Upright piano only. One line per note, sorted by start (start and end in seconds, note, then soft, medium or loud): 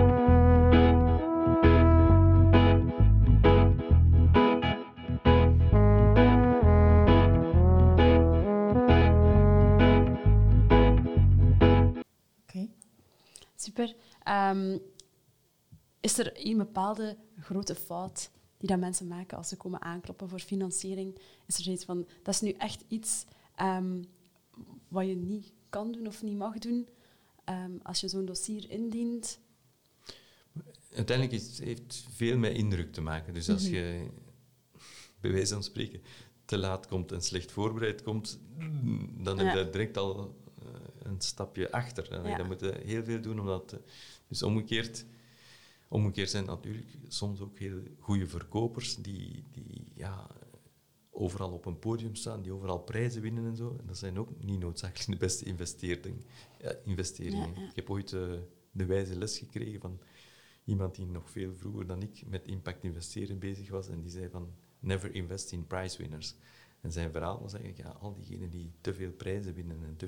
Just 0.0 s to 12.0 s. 0.72 0.91 B3 medium
0.72 0.91 E4 medium
0.72 0.91 G#4 medium
0.72 0.91 B4 loud
1.62 1.81 B3 medium
1.62 1.82 E4 medium
1.62 1.82 G#4 medium
1.62 1.82 B4 medium
2.53 2.72 B3 loud
2.53 2.72 E4 medium
2.53 2.72 G#4 medium
2.53 2.73 B4 loud
3.44 3.63 B3 loud
3.44 3.63 E4 medium
3.44 3.63 G#4 medium
3.44 3.63 B4 loud
4.35 4.53 B3 medium
4.35 4.54 E4 medium
4.35 4.54 G#4 medium
4.35 4.54 B4 loud
5.25 5.44 B3 medium
5.25 5.44 E4 medium
5.25 5.45 G#4 medium
5.25 5.45 B4 medium
6.16 6.35 B3 medium
6.16 6.35 E4 medium
6.16 6.35 G#4 medium
6.16 6.35 B4 loud
7.07 7.26 B3 loud
7.07 7.26 E4 medium
7.07 7.26 G#4 medium
7.07 7.26 B4 loud
7.98 8.16 B3 medium
7.98 8.17 E4 medium
7.98 8.17 G#4 medium
7.98 8.17 B4 medium
8.89 9.07 B3 medium
8.89 9.07 E4 medium
8.89 9.08 G#4 medium
8.89 9.08 B4 loud
9.79 9.98 B3 medium
9.79 9.98 E4 medium
9.79 9.98 G#4 medium
9.79 9.98 B4 loud
10.07 10.14 G#4 soft
10.07 10.14 B4 soft
10.70 10.89 B3 medium
10.70 10.89 E4 medium
10.70 10.89 G#4 medium
10.70 10.89 B4 loud
11.61 11.79 B3 medium
11.61 11.80 E4 medium
11.61 11.80 G#4 medium
11.61 11.80 B4 medium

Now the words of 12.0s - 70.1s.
oké. Super. Ehm, is er een bepaalde grote fout die dat mensen maken als ze komen aankloppen voor financiering? Is er zoiets van, dat is nu echt iets um, wat je niet kan doen of niet mag doen ehm, als je zo'n dossier indient? Uiteindelijk is, heeft het veel met indruk te maken. Dus als mhm. je, bij wijze van spreken, te laat komt en slecht voorbereid komt, dan heb je direct al eh, een stapje achter. Ja. Dan moet je heel veel doen om dat... Dus omgekeerd, omgekeerd zijn natuurlijk soms ook heel goede verkopers die, die ja, overal op een podium staan, die overal prijzen winnen en zo. En dat zijn ook niet noodzakelijk de beste investeringen. Ja, investeringen. Ik heb ooit uh, de wijze les gekregen van iemand die nog veel vroeger dan ik met impact investeren bezig was en die zei van never invest in prize winners. En zijn verhaal was eigenlijk, ja, al diegenen die te veel prijzen winnen en te